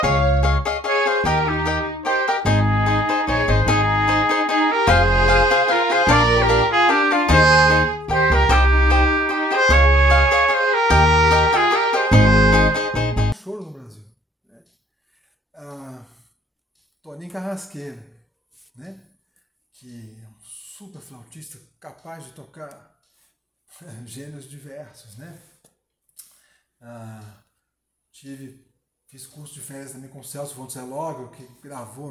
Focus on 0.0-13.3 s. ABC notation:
X:1
M:3/4
L:1/16
Q:"Swing" 1/4=149
K:Ab
V:1 name="Cavaquinho"
[Adef]2 z2 [Adef]2 [Adef]2 [Adef]2 [Adef]2 | [GBeg]2 z2 [GBeg]2 z2 [GBeg]2 [GBeg]2 | [EAce]2 z2 [EAce]2 [EAce]2 [EAce]2 [EAce]2 | [EAce]2 z2 [EAce]2 [EAce]2 [EAce]2 z2 |
[FAcf]2 z2 [FAcf]2 [FAcf]2 [FAcf]2 [FAcf]2 | [=DB=df]2 z2 [DBdf]2 z2 [DBdf]2 [DBdf]2 | [EAce]2 z2 [EAce]2 z2 [GBeg]2 [GBeg]2 | [Gceg]2 z2 [Gceg]2 z2 [Gceg]2 [Gceg]2 |
[Adef]2 z2 [Adef]2 [Adef]2 [Adef]2 z2 | [GBeg]2 z2 [GBeg]2 [GBeg]2 [GBeg]2 [GBeg]2 | [EAce]2 z2 [EAce]2 [EAce]2 [EAce]2 [EAce]2 |]
V:2 name="Trumpet"
f4 z4 d2 c2 | B2 G4 z2 c2 B2 | A8 d2 c2 | A8 A2 B2 |
c8 B2 c2 | =d3 B3 A2 G2 F2 | c6 z2 c2 B2 | G8 G2 c2 |
d8 c2 B2- | B6 A2 B2 c2- | c8- c2 z2 |]
V:3 name="Violin section"
d4 z4 A2 A2 | G2 E4 z2 G2 G2 | E8 A2 A2 | E8 E2 G2 |
A8 F2 A2 | B3 G3 F2 =D2 D2 | A6 z2 G2 G2 | E8 E2 A2 |
A8 A2 G2- | G6 F2 G2 A2- | A8- A2 z2 |]
V:4 name="Upright bass" clef=bass
D,,8 z4 | E,,8 z4 | A,,,8 B,,,2 A,,,2 | A,,,8 z4 |
F,,,8 z4 | B,,,8 z4 | E,,8 E,,2 D,,2 | C,,8 z4 |
D,,8 z4 | E,,8 z4 | A,,,8 B,,,2 A,,,2 |]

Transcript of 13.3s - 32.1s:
choro no Brasil. Né? A Toninho Carrasqueira, né? que é um super flautista capaz de tocar gêneros diversos. Né? Ah, tive, fiz curso de férias também com o Celso Voncelogro, que gravou